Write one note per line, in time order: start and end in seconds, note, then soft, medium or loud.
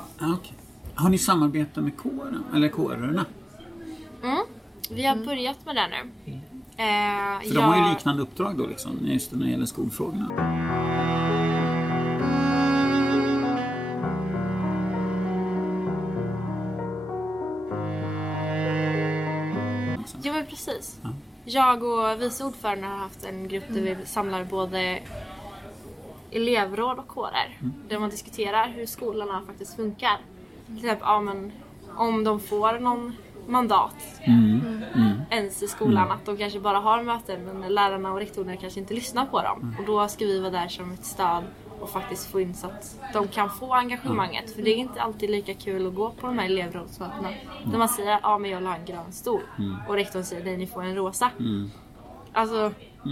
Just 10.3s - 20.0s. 10.30 10.40 F#2 medium
10.30 10.41 C#3 medium
10.30 10.41 A#3 medium
10.30 10.41 A#4 medium
10.30 10.41 C#5 medium
10.37 12.16 E2 medium
10.37 12.21 E3 loud
10.68 11.16 B2 medium
10.98 11.47 B3 medium
11.29 11.78 G#4 medium
11.59 12.08 B3 medium
11.89 12.39 B2 medium
12.20 13.98 E2 medium
12.20 13.58 C#4 loud
12.52 12.99 B3 medium
12.83 13.30 B2 medium
13.12 13.60 G#4 medium
13.43 13.90 B3 medium
13.57 14.01 B3 medium
13.72 14.02 B2 soft
14.01 15.83 D#2 medium
14.01 16.74 F#3 medium
14.34 14.82 A#2 soft
14.63 15.12 D#4 soft
14.94 15.43 A#4 soft
15.25 15.74 F#4 soft
15.56 16.05 D#4 soft
15.87 17.67 D#2 soft
16.16 16.66 A#2 soft
16.47 16.97 D#4 soft
16.79 17.28 A#4 soft
17.09 17.59 F#4 soft
17.41 17.71 D#4 soft
17.71 19.51 G#2 medium
17.71 19.55 D#3 medium
18.02 18.51 D#3 soft
18.34 18.82 D#4 soft
18.64 19.13 B4 soft
18.94 19.43 G#4 soft
19.26 19.75 D#4 soft
19.53 19.96 G#2 soft
19.53 19.96 B3 medium
19.87 19.96 D#3 soft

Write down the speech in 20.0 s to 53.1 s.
Liksom. Ja men precis. Ja. Jag och vice ordförande har haft en grupp där vi samlar både elevråd och kårer. Där man diskuterar hur skolorna faktiskt funkar. Till exempel ja, men, om de får någon mandat Mm. Ens i skolan. Att de kanske bara har möten men lärarna och rektorerna kanske inte lyssnar på dem. Och då ska vi vara där som ett stöd och faktiskt få in så att de kan få engagemanget. För det är inte alltid lika kul att gå på de här elevrådsmötena. Där man säger att men jag vill ha en grön stol. Och rektorn säger nej ni får en rosa. Mm. Alltså